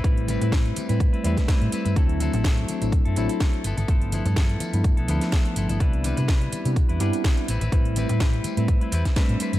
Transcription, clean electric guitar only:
X:1
M:4/4
L:1/16
Q:"Swing 16ths" 1/4=125
K:Ador
V:1 name="Clean electric guitar"
[G,CEB]2 [G,CEB] [CEB] [G,CEB]3 [CEB]2 [CEB] [G,CEB] C [G,CEB]2 [G,CEB] [CEB] | [F,CEA]2 [F,CEA] [CEA] [F,CEA]4- [F,CEA] [CEA] [F,CEA] [CEA] [F,CEA]2 [=F,B,EA] [B,EA] | [=F,EA]2 [F,B,EA] [B,EA] [F,B,EA]4- [F,B,EA] [B,EA] [F,B,EA]2 [EA]2 [F,B,EA] [B,EA] | [G,DEB]2 [G,DEB] [DEB] [G,DEB]4- [G,DEB] [DEB] [G,DEB]2 [G,DEB]2 [G,CEB] [CEB] |
[G,CEB]2 [G,CEB] [CEB] [G,CEB]3 [CEB]2 [CEB] [G,CEB]2 [G,CEB]2 [G,CEB] [EB] |]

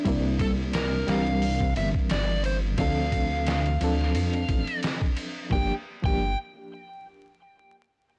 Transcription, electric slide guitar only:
X:1
M:4/4
L:1/16
Q:"Swing 16ths" 1/4=88
K:Gdor
V:1 name="Electric slide guitar"
z2 A2 B2 f4 e2 d2 c2 | f12 z4 | g z2 g2 z8 z3 |]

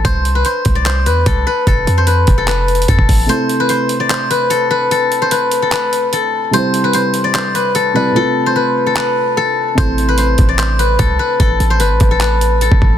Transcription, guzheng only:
X:1
M:4/4
L:1/16
Q:1/4=148
K:Am
V:1 name="Guzheng"
c3 B c3 d c2 B2 A2 B2 | A3 c B3 A B4 A2 z2 | c3 B c3 d c2 B2 A2 B2 | A3 c B3 A B4 A4 |
c3 B c3 d c2 B2 A2 B2 | A3 c B3 A B4 A2 z2 | c3 B c3 d c2 B2 A2 B2 | A3 c B3 A B4 A4 |]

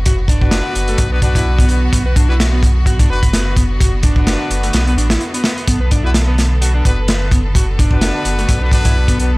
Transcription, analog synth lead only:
X:1
M:4/4
L:1/16
Q:"Swing 16ths" 1/4=128
K:Bm
V:1 name="Analog synth lead"
F z D4 z A, z B, D E z B,3 | B, B D E z B, z2 F D B4 B, z | F z D4 z A, z B, D E z B,3 | B, B D E z B, z2 F D B4 B, z |
F z D4 z A, z B, D E z B,3 |]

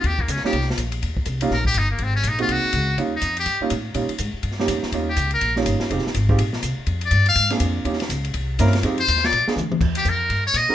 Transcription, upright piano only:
X:1
M:4/4
L:1/8
Q:"Swing" 1/4=246
K:Ebmix
V:1 name="Upright piano"
z3 [G,B,DEF] z4 | z3 [G,B,DEF] z4 | z3 [A,B,CE_G]3 z2 | [G,B,DEF] z4 [G,B,DEF] z2 |
[G,B,DEF] z4 [G,B,DEG]3 | [G,B,DEF] z4 [G,B,DEF]3 | [A,CEFG] z2 [A,CEFG] z4 | z4 z [B,C=DFA]3 |
[B,DEFG] z4 z [B,CD=EB] z | [A,CEFG] z4 [A,_C=DFA] z2 | z6 z [A,CE_GB] |]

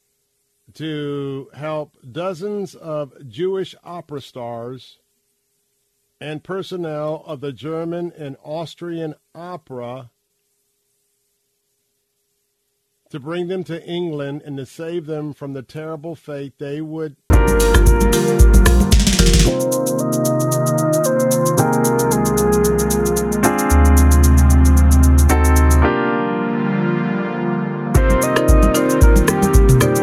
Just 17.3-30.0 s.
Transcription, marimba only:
X:1
M:4/4
L:1/16
Q:"Swing 16ths" 1/4=113
K:Cm
V:1 name="Marimba"
z3 [FGB] z2 [FGB] z6 z [FGB] z | z16 | z16 | z16 |
z16 | z3 [EFBcd] z2 [EFBcd] z6 z [EFBcd] z |]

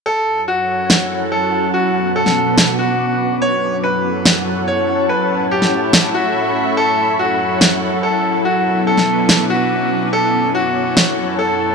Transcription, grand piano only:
X:1
M:4/4
L:1/8
Q:1/4=143
K:F#m
V:1 name="Grand piano"
A2 F4 A2 | F2 A3 F3 | c2 B4 c2 | B2 =G3 F3 |
A2 F4 A2 | F2 A3 F3 | A2 F4 A2 |]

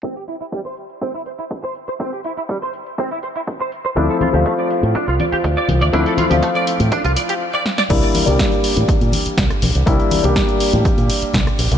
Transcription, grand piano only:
X:1
M:4/4
L:1/16
Q:1/4=122
K:Cmix
V:1 name="Grand piano"
z16 | z16 | [F,A,CE]3 [F,A,CF]12- [F,A,CF] | [F,A,CE]3 [F,A,CF]8- [F,A,CF] z4 |
[G,B,DE]3 [G,B,DG]12- [G,B,DG] | [G,B,DE]3 [G,B,DG]12- [G,B,DG] |]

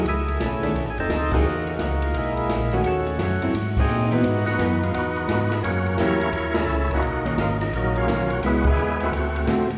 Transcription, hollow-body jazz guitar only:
X:1
M:4/4
L:1/8
Q:"Swing" 1/4=172
K:Elyd
V:1 name="Hollow-body jazz guitar"
z3 [D,=A,=D] z3 [E,^A,^DG] | z6 z [D,=A,CF]- | [D,=A,CF]2 z [F,=CE] z3 [E,B,D] | z2 [E,B,D] z4 z |
z2 [F,A,E=G] z4 z | z [D,A,C]3 z2 [D,A,C] z | [G,B,E] z4 z [=D,=A,=CF] z |]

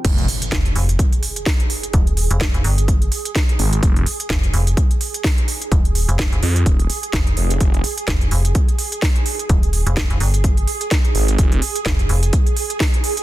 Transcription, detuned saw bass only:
X:1
M:4/4
L:1/8
Q:"Swing 16ths" 1/4=127
K:Fm
V:1 name="Detuned saw bass" clef=bass
F,,, z6 z | z6 z A,,, | F,,, z6 z | z3 F,, E,,, z2 F,,, |
F,,, z6 z | z6 z A,,, | F,,, z6 z |]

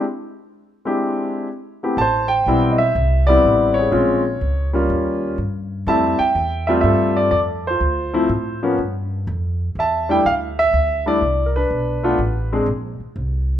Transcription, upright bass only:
X:1
M:4/4
L:1/8
Q:"Swing" 1/4=124
K:Am
V:1 name="Upright bass" clef=bass
z8 | A,,,2 B,,,2 C,,2 A,,,2 | _B,,,2 _D,,2 ^D,,2 G,,2 | F,, z E,,2 G,,2 F,,2 |
D,,2 A,,2 G,,2 F,,2 | E,,2 D,,2 D,,2 C,,2 | B,,,2 A,,,2 _B,,, z C,,2 |]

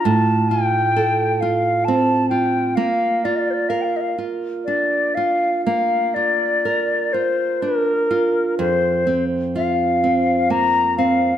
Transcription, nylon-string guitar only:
X:1
M:3/4
L:1/8
Q:1/4=63
K:Bb
V:1 name="Nylon-string guitar"
A,, F A F C F | B, F B F D F | B, F B F D F | F,, C F C B, C |]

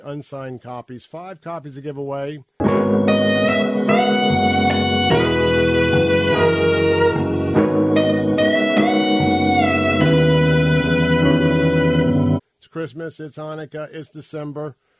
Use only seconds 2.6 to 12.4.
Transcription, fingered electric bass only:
X:1
M:6/8
L:1/8
Q:3/8=49
K:G#m
V:1 name="Fingered electric bass" clef=bass
G,,,2 z2 F,,,2 | E,,,2 F,,, F,,,2 F,,, | G,,,2 z2 F,,,2 | D,,2 E,, E,,2 =G,,, |]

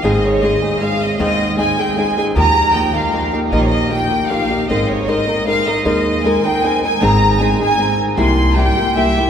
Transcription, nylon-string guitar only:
X:1
M:3/4
L:1/8
Q:"Swing" 1/4=155
K:Ab
V:1 name="Nylon-string guitar"
[A,,E,A,CEA]2 [A,CEA] [A,CEA] [A,CEA]2 | [A,,E,A,CEA]2 [A,CEA] [A,CEA] [A,CEA] [A,CEA] | [E,F,B,EG]2 [F,B,EG] [B,EG] [F,B,EG] [B,EG] | [E,F,B,EG]2 [F,B,EG] [B,EG] [F,B,EG] [B,EG] |
[A,CEB]2 [A,CEB] [CEB] [A,CEB] [CEB] | [A,CEB]2 [A,CEB] [CEB] [A,CEB] [CEB] | [A,,E,A,CEA]2 [A,CEA] [A,CEA] [A,CEA]2 | [C,G,B,=EG]2 [G,B,EG] [B,EG] [G,B,EG] [B,EG] |]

